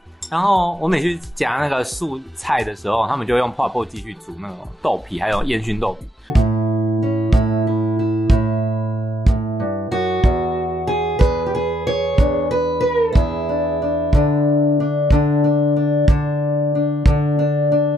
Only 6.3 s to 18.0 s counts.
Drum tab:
BD |o--o--o--o--|o--o--o--o--|o--o--o--o--|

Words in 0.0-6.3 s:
然后我每次夹那个素菜的时候，他们就用泡泡鸡去煮那种豆皮，还有烟熏豆皮。